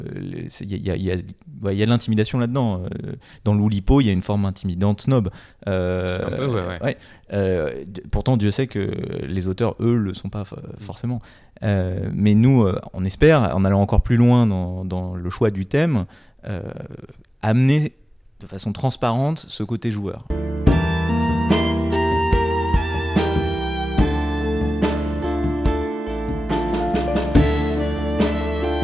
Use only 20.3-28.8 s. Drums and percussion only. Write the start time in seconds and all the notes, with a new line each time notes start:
20.67 kick, floor tom
21.29 floor tom
21.50 snare
22.12 floor tom
22.33 kick
22.74 kick
22.94 floor tom
23.16 snare
23.36 floor tom
23.98 kick, floor tom
24.61 floor tom
24.82 snare
25.44 floor tom
25.66 kick
26.28 floor tom
26.51 snare
26.73 snare
26.94 snare
27.15 snare
27.35 kick, floor tom, crash
28.20 snare